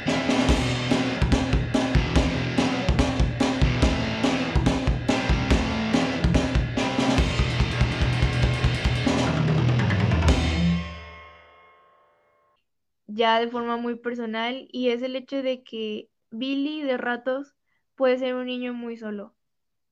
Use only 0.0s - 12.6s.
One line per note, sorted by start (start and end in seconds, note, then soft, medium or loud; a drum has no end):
0.06 0.48 E3 loud
0.06 0.48 B3 loud
0.06 0.49 E4 loud
0.06 snare medium
0.29 snare loud
0.39 snare loud
0.49 0.90 E2 loud
0.49 0.88 B2 loud
0.49 0.90 E3 loud
0.49 kick loud
0.49 snare loud
0.49 crash loud
0.49 crash medium
0.90 1.10 B2 medium
0.90 1.11 F#3 medium
0.90 1.11 B3 loud
0.90 snare loud
0.90 crash medium
1.22 kick medium
1.32 kick loud
1.32 snare loud
1.32 crash medium
1.53 kick medium
1.74 snare loud
1.74 crash medium
1.95 2.15 E2 loud
1.95 2.15 B2 loud
1.95 2.16 E3 loud
1.95 kick medium
2.16 2.58 E2 loud
2.16 2.57 B2 loud
2.16 2.58 E3 loud
2.16 kick loud
2.16 snare loud
2.16 crash medium
2.58 2.78 B2 medium
2.58 2.79 F#3 loud
2.58 2.79 B3 loud
2.58 snare loud
2.58 crash medium
2.89 kick medium
2.99 kick loud
2.99 snare loud
2.99 crash medium
3.20 kick medium
3.40 snare loud
3.40 crash medium
3.62 3.83 E2 loud
3.62 3.83 B2 loud
3.62 3.83 E3 loud
3.62 kick medium
3.82 4.25 A2 loud
3.82 4.24 E3 loud
3.82 4.26 A3 loud
3.82 kick loud
3.82 snare loud
3.82 crash medium
4.23 4.46 E3 medium
4.23 4.46 B3 loud
4.23 4.47 E4 loud
4.23 snare loud
4.23 crash medium
4.56 kick medium
4.66 kick loud
4.66 snare loud
4.66 crash medium
4.87 kick medium
5.08 5.50 C3 loud
5.08 5.51 G3 loud
5.08 5.51 C4 loud
5.08 snare loud
5.08 crash medium
5.29 kick medium
5.51 5.93 A2 loud
5.51 5.92 E3 loud
5.51 5.93 A3 loud
5.51 kick loud
5.51 snare loud
5.51 crash medium
5.93 6.14 E3 medium
5.93 6.14 B3 loud
5.93 6.15 E4 loud
5.93 snare loud
5.93 crash medium
6.24 kick medium
6.34 kick loud
6.34 snare loud
6.34 crash medium
6.55 kick medium
6.77 7.18 C3 medium
6.77 7.19 G3 loud
6.77 7.19 C4 loud
6.77 snare medium
6.98 snare loud
7.08 snare loud
7.18 10.28 E2 loud
7.18 10.31 B2 loud
7.18 kick loud
7.18 crash loud
7.23 10.33 E3 loud
7.39 kick medium
7.39 crash soft
7.50 crash medium
7.60 kick medium
7.60 crash medium
7.71 crash soft
7.81 kick medium
7.81 crash medium
7.92 crash medium
8.02 kick medium
8.02 crash soft
8.12 crash medium
8.22 kick medium
8.22 crash medium
8.33 crash medium
8.42 kick medium
8.42 crash medium
8.53 crash medium
8.64 kick medium
8.64 crash medium
8.74 crash medium
8.84 kick medium
8.84 crash medium
8.95 crash medium
9.06 snare loud
9.16 snare loud
9.27 high tom loud
9.37 high tom loud
9.48 high tom loud
9.58 mid tom loud
9.68 mid tom loud
9.79 mid tom loud
9.90 mid tom loud
10.00 mid tom loud
10.11 floor tom loud
10.22 floor tom loud
10.28 10.48 E2 medium
10.28 10.49 B2 loud
10.28 kick loud
10.28 snare medium
10.28 crash loud
10.33 10.50 E3 loud